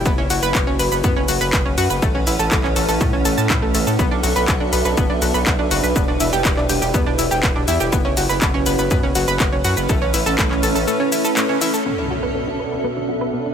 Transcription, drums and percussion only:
0.06 kick loud
0.06 ride medium
0.06 shaker medium
0.30 open hi-hat loud
0.30 ride medium
0.30 shaker medium
0.43 shaker medium
0.55 kick loud
0.55 clap loud
0.55 ride medium
0.55 shaker medium
0.79 open hi-hat loud
0.79 ride medium
0.79 shaker medium
0.92 shaker medium
1.04 kick loud
1.04 ride medium
1.04 shaker medium
1.28 open hi-hat loud
1.28 ride medium
1.28 shaker medium
1.41 shaker medium
1.53 kick loud
1.53 clap loud
1.53 ride medium
1.53 shaker medium
1.78 open hi-hat loud
1.78 ride medium
1.78 shaker medium
1.90 shaker medium
2.02 kick loud
2.02 ride medium
2.02 shaker medium
2.27 open hi-hat loud
2.27 ride medium
2.27 shaker medium
2.39 shaker medium
2.52 kick loud
2.52 clap loud
2.52 ride medium
2.52 shaker medium
2.64 clap soft
2.76 open hi-hat loud
2.76 ride medium
2.76 shaker medium
2.89 open hi-hat medium
2.89 shaker medium
3.01 kick loud
3.01 ride medium
3.01 shaker medium
3.25 open hi-hat loud
3.25 ride medium
3.25 shaker medium
3.38 shaker medium
3.50 kick loud
3.50 clap loud
3.50 ride soft
3.50 shaker medium
3.75 open hi-hat loud
3.75 ride medium
3.75 shaker medium
3.87 shaker medium
3.99 kick loud
3.99 ride medium
3.99 shaker medium
4.24 open hi-hat loud
4.24 ride medium
4.24 shaker medium
4.36 shaker medium
4.48 kick loud
4.48 clap loud
4.48 ride medium
4.48 shaker medium
4.73 open hi-hat loud
4.73 ride medium
4.73 shaker medium
4.85 shaker medium
4.97 kick loud
4.97 ride medium
4.97 shaker medium
5.22 open hi-hat loud
5.22 ride medium
5.22 shaker medium
5.34 shaker medium
5.46 kick loud
5.46 clap loud
5.46 ride medium
5.46 shaker medium
5.71 open hi-hat loud
5.71 ride medium
5.71 shaker medium
5.84 shaker medium
5.96 kick loud
5.96 ride medium
5.96 shaker medium
6.20 open hi-hat loud
6.20 ride medium
6.20 shaker medium
6.33 shaker medium
6.45 kick loud
6.45 clap loud
6.45 ride medium
6.45 shaker medium
6.57 clap soft
6.69 open hi-hat loud
6.69 ride medium
6.69 shaker medium
6.82 open hi-hat medium
6.82 shaker medium
6.94 kick loud
6.94 ride medium
6.94 shaker medium
7.19 open hi-hat loud
7.19 ride medium
7.19 shaker medium
7.31 shaker medium
7.43 kick loud
7.43 clap loud
7.43 ride medium
7.43 shaker medium
7.68 open hi-hat loud
7.68 ride medium
7.68 shaker medium
7.80 shaker medium
7.93 kick loud
7.93 ride medium
7.93 shaker medium
8.17 open hi-hat loud
8.17 ride medium
8.17 shaker medium
8.30 shaker medium
8.42 kick loud
8.42 clap loud
8.42 ride medium
8.42 shaker medium
8.66 open hi-hat loud
8.66 ride medium
8.66 shaker medium
8.79 shaker medium
8.91 kick loud
8.91 ride medium
8.91 shaker medium
9.15 open hi-hat loud
9.15 ride medium
9.15 shaker medium
9.28 shaker medium
9.40 kick loud
9.40 clap loud
9.40 ride medium
9.40 shaker medium
9.64 open hi-hat loud
9.64 ride medium
9.64 shaker medium
9.77 shaker medium
9.89 kick loud
9.89 ride medium
9.89 shaker medium
10.14 open hi-hat loud
10.14 ride medium
10.14 shaker medium
10.26 shaker medium
10.38 kick loud
10.38 clap loud
10.38 ride medium
10.38 shaker medium
10.51 clap soft
10.63 open hi-hat loud
10.63 ride medium
10.63 shaker medium
10.76 open hi-hat medium
10.76 shaker medium
10.88 ride medium
10.88 shaker medium
11.12 open hi-hat loud
11.12 ride medium
11.12 shaker medium
11.25 shaker medium
11.37 clap loud
11.37 ride medium
11.37 shaker medium
11.61 open hi-hat loud
11.61 ride medium
11.61 shaker medium
11.74 shaker medium

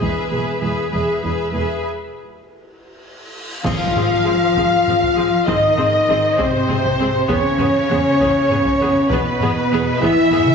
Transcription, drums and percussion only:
0.01 taiko medium
3.65 concert bass drum medium
3.65 taiko loud
3.65 crash medium
3.95 taiko low-mid medium
4.56 taiko medium
4.87 taiko low-mid medium
5.02 taiko medium
5.48 taiko loud
5.78 taiko low-mid medium
6.38 taiko medium
6.69 taiko low-mid medium
6.84 taiko medium
7.28 taiko medium
7.59 taiko low-mid medium
8.19 taiko medium
8.49 taiko low-mid medium
8.65 taiko medium
9.10 taiko loud
9.40 taiko low-mid medium
10.01 taiko medium
10.31 taiko low-mid medium
10.46 taiko mid loud

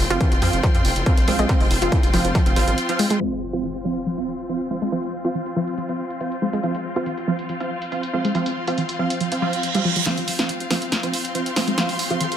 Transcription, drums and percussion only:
0.10 closed hi-hat medium
0.21 kick loud
0.21 closed hi-hat medium
0.32 closed hi-hat medium
0.42 open hi-hat loud
0.53 closed hi-hat medium
0.63 kick loud
0.63 closed hi-hat medium
0.75 closed hi-hat medium
0.85 open hi-hat loud
0.96 closed hi-hat medium
1.06 kick loud
1.06 closed hi-hat medium
1.17 closed hi-hat medium
1.28 open hi-hat loud
1.39 closed hi-hat medium
1.49 kick loud
1.49 closed hi-hat medium
1.60 open hi-hat medium
1.71 open hi-hat loud
1.82 closed hi-hat medium
1.92 kick loud
1.92 closed hi-hat medium
2.03 closed hi-hat medium
2.14 open hi-hat medium
2.25 closed hi-hat medium
2.35 kick loud
2.35 closed hi-hat medium
2.46 closed hi-hat medium
2.56 open hi-hat loud
2.68 closed hi-hat medium
2.78 closed hi-hat medium
2.89 closed hi-hat medium
2.99 open hi-hat loud
3.10 closed hi-hat medium
3.21 closed hi-hat medium
3.21 crash medium
3.53 closed hi-hat medium
3.64 closed hi-hat medium
3.75 closed hi-hat medium
3.96 closed hi-hat medium
4.06 closed hi-hat medium
4.18 closed hi-hat medium
4.39 closed hi-hat medium
4.49 closed hi-hat medium
4.60 closed hi-hat medium
4.82 closed hi-hat medium
4.92 closed hi-hat medium
5.03 closed hi-hat medium
5.25 closed hi-hat medium
5.35 closed hi-hat medium
5.46 closed hi-hat medium
5.67 closed hi-hat medium
5.78 closed hi-hat medium
5.89 closed hi-hat medium
6.10 closed hi-hat medium
6.21 closed hi-hat medium
6.32 closed hi-hat medium
6.53 closed hi-hat medium
6.63 closed hi-hat medium
6.75 closed hi-hat medium
6.96 closed hi-hat medium
7.06 closed hi-hat medium
7.17 closed hi-hat medium
7.39 closed hi-hat medium
7.49 closed hi-hat medium
7.60 closed hi-hat medium
7.82 closed hi-hat medium
7.92 closed hi-hat medium
8.03 closed hi-hat medium
8.25 closed hi-hat medium
8.35 closed hi-hat medium
8.46 closed hi-hat medium
8.68 closed hi-hat medium
8.78 closed hi-hat medium
8.89 closed hi-hat medium
9.10 closed hi-hat medium
9.21 closed hi-hat medium
9.32 closed hi-hat medium
9.53 closed hi-hat medium
9.63 closed hi-hat medium
9.75 closed hi-hat medium
9.96 closed hi-hat medium
10.06 snare soft
10.06 closed hi-hat medium
10.18 closed hi-hat medium
10.28 open hi-hat loud
10.39 snare soft
10.39 closed hi-hat medium
10.49 closed hi-hat medium
10.60 closed hi-hat medium
10.71 snare medium
10.71 open hi-hat loud
10.82 closed hi-hat medium
10.92 snare medium
10.92 closed hi-hat medium
11.03 closed hi-hat medium
11.14 open hi-hat loud
11.25 closed hi-hat medium
11.35 closed hi-hat medium
11.46 closed hi-hat medium
11.56 snare medium
11.56 open hi-hat loud
11.68 closed hi-hat medium
11.78 snare medium
11.78 closed hi-hat medium
11.89 open hi-hat medium
11.99 open hi-hat loud
12.10 closed hi-hat medium
12.21 closed hi-hat medium
12.32 closed hi-hat medium

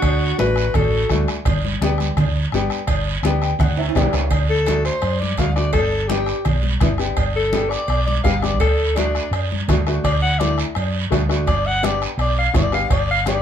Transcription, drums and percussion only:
0.02 bombo low medium
0.02 bombo rim medium
0.02 cowbell loud
0.02 high conga soft
0.02 long guiro medium
0.39 bombo rim medium
0.39 high conga loud
0.39 short guiro medium
0.56 bombo rim medium
0.56 short guiro medium
0.74 bombo low medium
0.74 bombo rim medium
0.74 cowbell medium
0.74 low conga medium
0.74 long guiro medium
0.93 high conga soft
1.10 bombo low medium
1.10 bombo rim medium
1.10 high conga medium
1.10 short guiro medium
1.28 bombo rim medium
1.28 short guiro medium
1.45 bombo low medium
1.45 bombo rim medium
1.45 cowbell loud
1.45 high conga soft
1.45 low conga medium
1.45 long guiro medium
1.65 high conga medium
1.82 bombo rim medium
1.82 high conga loud
1.82 short guiro medium
1.98 bombo rim medium
1.98 high conga medium
1.98 short guiro medium
2.17 bombo low medium
2.17 bombo rim medium
2.17 cowbell medium
2.17 low conga medium
2.17 long guiro medium
2.36 high conga soft
2.52 bombo rim medium
2.52 high conga medium
2.52 short guiro medium
2.70 bombo rim medium
2.70 short guiro medium
2.87 bombo low medium
2.87 bombo rim medium
2.87 cowbell loud
2.87 high conga soft
2.87 long guiro medium
3.23 bombo rim medium
3.23 high conga loud
3.23 short guiro medium
3.42 bombo rim medium
3.42 short guiro medium
3.59 bombo low medium
3.59 bombo rim medium
3.59 cowbell medium
3.59 low conga medium
3.59 long guiro medium
3.77 high conga soft
3.77 high timbale medium
3.89 high timbale medium
3.95 bombo low medium
3.95 bombo rim medium
3.95 high conga medium
3.95 low conga medium
3.95 short guiro medium
4.01 low timbale medium
4.13 bombo rim medium
4.13 low timbale medium
4.13 short guiro medium
4.31 bombo low medium
4.31 bombo rim medium
4.31 cowbell loud
4.31 high conga soft
4.31 long guiro medium
4.51 high conga soft
4.66 bombo rim medium
4.66 cowbell medium
4.66 high conga loud
4.66 short guiro medium
4.85 bombo rim medium
4.85 short guiro medium
5.02 bombo rim medium
5.02 cowbell medium
5.02 long guiro medium
5.22 high conga medium
5.37 bombo low medium
5.37 bombo rim medium
5.37 cowbell medium
5.37 high conga medium
5.37 short guiro medium
5.56 bombo rim medium
5.56 short guiro medium
5.73 bombo low medium
5.73 bombo rim medium
5.73 cowbell loud
5.73 high conga soft
5.73 long guiro medium
5.93 high conga soft
6.09 bombo rim medium
6.09 cowbell medium
6.09 high conga loud
6.09 short guiro medium
6.26 bombo rim medium
6.26 short guiro medium
6.45 bombo rim medium
6.45 cowbell medium
6.45 low conga medium
6.45 long guiro medium
6.63 high conga medium
6.80 bombo low medium
6.80 bombo rim medium
6.80 cowbell medium
6.80 high conga medium
6.80 low conga medium
6.80 short guiro medium
6.98 bombo rim medium
6.98 short guiro medium
7.17 bombo low medium
7.17 bombo rim medium
7.17 cowbell loud
7.17 high conga soft
7.17 long guiro medium
7.36 high conga soft
7.53 bombo rim medium
7.53 cowbell medium
7.53 high conga loud
7.53 short guiro medium
7.71 bombo rim medium
7.71 short guiro medium
7.88 bombo rim medium
7.88 cowbell medium
7.88 long guiro medium
8.08 high conga medium
8.24 bombo low medium
8.24 bombo rim medium
8.24 cowbell medium
8.24 high conga medium
8.24 short guiro medium
8.43 bombo rim medium
8.43 high conga medium
8.43 short guiro medium
8.60 bombo low medium
8.60 bombo rim medium
8.60 cowbell loud
8.60 high conga soft
8.60 long guiro medium
8.80 high conga soft
8.96 bombo rim medium
8.96 cowbell medium
8.96 high conga loud
8.96 short guiro medium
9.15 bombo rim medium
9.15 short guiro medium
9.33 bombo rim medium
9.33 cowbell medium
9.33 long guiro medium
9.52 high conga medium
9.68 bombo low medium
9.68 bombo rim medium
9.68 cowbell medium
9.68 high conga medium
9.68 low conga medium
9.68 low timbale medium
9.68 short guiro medium
9.87 bombo rim medium
9.87 short guiro medium
10.04 bombo low medium
10.04 bombo rim medium
10.04 cowbell loud
10.04 long guiro medium
10.23 high conga soft
10.40 bombo rim medium
10.40 cowbell medium
10.40 high conga loud
10.40 short guiro medium
10.58 bombo rim medium
10.58 short guiro medium
10.75 bombo rim medium
10.75 cowbell medium
10.75 long guiro medium
11.11 bombo low medium
11.11 bombo rim medium
11.11 cowbell medium
11.11 high conga medium
11.11 low timbale medium
11.11 short guiro medium
11.30 bombo rim medium
11.30 short guiro medium
11.47 bombo low medium
11.47 bombo rim medium
11.47 cowbell loud
11.47 long guiro medium
11.66 high conga soft
11.83 bombo rim medium
11.83 cowbell medium
11.83 high conga loud
11.83 short guiro medium
12.02 bombo rim medium
12.02 short guiro medium
12.19 bombo rim medium
12.19 cowbell medium
12.19 long guiro medium
12.54 bombo low medium
12.54 bombo rim medium
12.54 cowbell medium
12.54 high conga medium
12.54 low conga medium
12.54 low timbale medium
12.54 short guiro medium
12.72 bombo rim medium
12.72 short guiro medium
12.90 bombo low medium
12.90 bombo rim medium
12.90 cowbell loud
12.90 high conga soft
12.90 long guiro medium
13.10 high conga soft
13.26 bombo rim medium
13.26 cowbell medium
13.26 high conga loud
13.26 short guiro medium

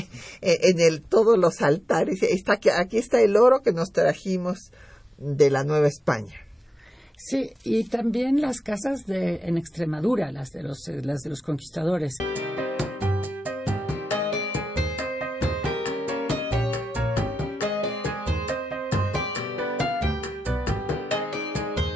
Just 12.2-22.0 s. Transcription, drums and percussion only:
12.36 high conga soft
12.36 maracas medium
12.57 high conga soft
12.79 high conga medium
12.79 maracas medium
13.01 high conga soft
13.01 maracas soft
13.23 high conga soft
13.23 maracas medium
13.45 high conga soft
13.45 maracas medium
13.67 high conga medium
13.67 maracas medium
13.89 high conga medium
13.89 maracas soft
14.11 high bongo medium
14.11 high conga soft
14.11 maracas medium
14.33 high conga soft
14.54 high bongo medium
14.54 high conga medium
14.54 maracas medium
14.76 high conga soft
14.76 maracas soft
14.98 high bongo medium
14.98 high conga soft
14.98 maracas medium
15.21 high conga soft
15.42 high bongo medium
15.42 low bongo medium
15.42 high conga medium
15.42 maracas medium
15.64 high conga medium
15.64 maracas soft
15.86 high bongo medium
15.86 high conga soft
15.86 maracas medium
16.08 high conga soft
16.08 maracas soft
16.29 high bongo medium
16.29 high conga medium
16.29 maracas medium
16.51 high bongo soft
16.51 high conga soft
16.51 maracas soft
16.73 high bongo medium
16.73 high conga soft
16.73 maracas medium
16.95 high bongo soft
16.95 high conga soft
16.95 maracas medium
17.17 high bongo medium
17.17 low bongo medium
17.17 high conga medium
17.17 maracas medium
17.39 high bongo soft
17.39 high conga medium
17.39 maracas soft
17.61 high bongo medium
17.61 high conga soft
17.61 maracas medium
17.83 high conga soft
18.04 high bongo medium
18.04 high conga medium
18.04 maracas medium
18.26 high conga soft
18.26 maracas soft
18.48 high bongo medium
18.48 high conga soft
18.48 maracas medium
18.71 high conga soft
18.92 high bongo medium
18.92 low bongo medium
18.92 high conga medium
18.92 maracas medium
19.13 high conga medium
19.13 maracas soft
19.35 high bongo medium
19.35 high conga soft
19.35 maracas medium
19.58 high conga soft
19.79 high bongo medium
19.79 high conga medium
19.79 maracas medium
20.01 high bongo soft
20.01 high conga soft
20.01 maracas soft
20.23 high bongo medium
20.23 high conga soft
20.23 maracas medium
20.45 high bongo soft
20.45 high conga soft
20.45 maracas medium
20.67 high bongo medium
20.67 low bongo medium
20.67 high conga medium
20.67 maracas medium
20.89 high bongo medium
20.89 high conga medium
20.89 maracas soft
21.11 high bongo medium
21.11 high conga soft
21.11 maracas medium
21.34 high conga soft
21.55 high bongo medium
21.55 high conga medium
21.55 maracas medium
21.77 high conga soft
21.77 maracas soft

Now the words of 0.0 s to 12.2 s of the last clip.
en el todos los altares está aquí está el oro que nos trajimos de la Nueva España Sí, y también las casas de en Extremadura, las de los las de los conquistadores,